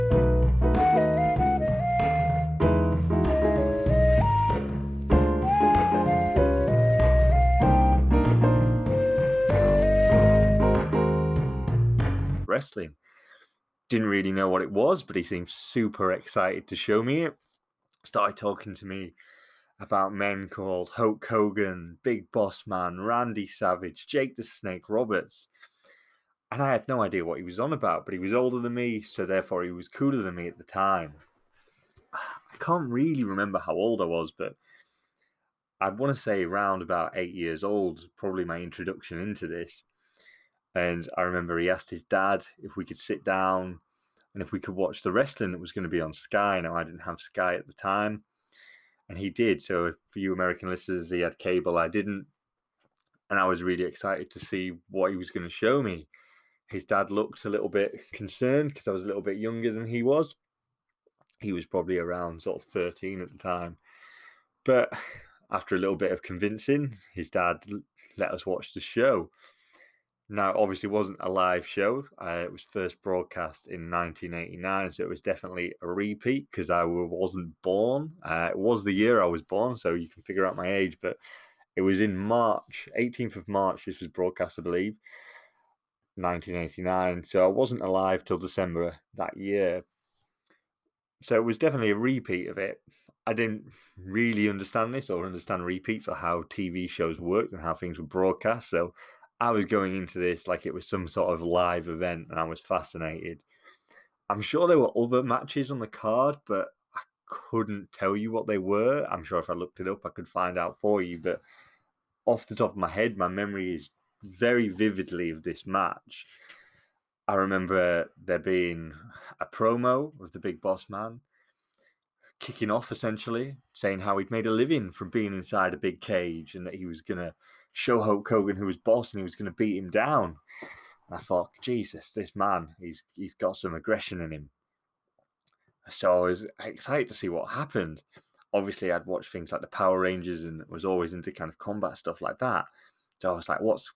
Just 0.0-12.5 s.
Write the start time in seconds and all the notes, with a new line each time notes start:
Already playing: B4
0.00 cajon slap
0.10 B1 A3 D#4 F#4 B4, cajon bass
0.42 cajon bass, cajon slap
0.61 A3 D#4 F#4 B4, cajon slap
0.74 D#2 F#5, cajon slap
0.92 A3 D#4 F#4 B4
0.97 D#5
1.06 cajon slap
1.18 F5
1.25 muted upright bass stroke
1.36 C#2 F#5, cajon bass
1.60 D#5
1.68 B1, cajon bass
1.80 F5
1.88 cajon slap
1.99 D#2, cajon slap
2.19 cajon bass
2.29 cajon bass
2.50 cajon slap
2.60 E2 G#3 D#4 E4 B4, cajon bass
2.92 cajon bass, cajon slap
3.10 G#3 D#4 E4 F#4, cajon slap
3.24 C#2 D#5, cajon slap
3.42 G#3 D#4 E4 G#4
3.56 C#5, cajon bass, cajon slap
3.75 muted upright bass stroke, cajon slap
3.86 B1 D#5, cajon bass
4.18 G#1 A#5, cajon bass
4.38 cajon slap
4.49 C#2, cajon slap
4.69 cajon bass
5.00 cajon slap
5.10 D2 G#3 D4 F4 C5, cajon bass
5.42 G#5, cajon bass, cajon slap
5.60 G#3 D4 F4 G#4, cajon slap
5.74 F2, cajon slap
5.92 G#3 D4 F4 C5
6.05 F5, cajon bass, cajon slap
6.25 muted upright bass stroke, cajon slap
6.34 C#2 G3 C#4 F4 B4 C#5, cajon bass
6.68 A#1 D#5, cajon bass
6.88 cajon slap
6.99 B1, cajon slap
7.19 cajon bass
7.29 F5, cajon bass
7.50 cajon slap
7.60 C2 A#3 D4 D#4 C5 G5, cajon bass
7.92 cajon bass, cajon slap
8.10 A#3 D4 D#4 A#4, cajon slap
8.24 A#1, cajon slap
8.41 A#3 D4 D#4 C5
8.56 cajon bass, cajon slap
8.75 muted upright bass stroke, cajon slap
8.86 G1 C5, cajon bass
9.18 cajon bass
9.38 cajon slap
9.49 G1 D5, cajon slap
9.69 cajon bass
9.82 D#5
10.00 cajon slap
10.09 G#1 G#3 C4 F#4 A#4, cajon bass
10.42 cajon bass, cajon slap
10.60 G#3 C4 F#4 A#4
10.74 D#2, cajon slap
10.93 G#3 C4 F#4 A#4
11.07 cajon slap
11.25 cajon slap
11.36 C2, cajon bass
11.68 A#1, cajon bass
11.88 cajon slap
11.98 F#1, cajon slap
12.19 cajon bass
12.29 cajon bass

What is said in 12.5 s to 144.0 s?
wrestling? Didn't really know what it was, but he seemed super excited to show me it. Started talking to me about men called Hulk Hogan, Big Boss Man, Randy Savage, Jake the Snake Roberts. And I had no idea what he was on about, but he was older than me, so therefore he was cooler than me at the time. I can't really remember how old I was, but I'd want to say around about eight years old, probably my introduction into this. And I remember he asked his dad if we could sit down and if we could watch the wrestling that was going to be on Sky. Now, I didn't have Sky at the time, and he did. So, for you American listeners, he had cable, I didn't. And I was really excited to see what he was going to show me. His dad looked a little bit concerned because I was a little bit younger than he was. He was probably around sort of 13 at the time. But after a little bit of convincing, his dad let us watch the show. Now, obviously, wasn't a live show. Uh, it was first broadcast in 1989, so it was definitely a repeat because I wasn't born. Uh, it was the year I was born, so you can figure out my age. But it was in March, 18th of March. This was broadcast, I believe, 1989. So I wasn't alive till December that year. So it was definitely a repeat of it. I didn't really understand this or understand repeats or how TV shows worked and how things were broadcast. So I was going into this like it was some sort of live event and I was fascinated. I'm sure there were other matches on the card, but I couldn't tell you what they were. I'm sure if I looked it up, I could find out for you. But off the top of my head, my memory is very vividly of this match. I remember there being a promo of the big boss man kicking off essentially, saying how he'd made a living from being inside a big cage and that he was going to show Hulk Hogan who was boss and he was going to beat him down. And I thought, Jesus, this man, he's he's got some aggression in him. So I was excited to see what happened. Obviously, I'd watched things like the Power Rangers and was always into kind of combat stuff like that. So I was like, what's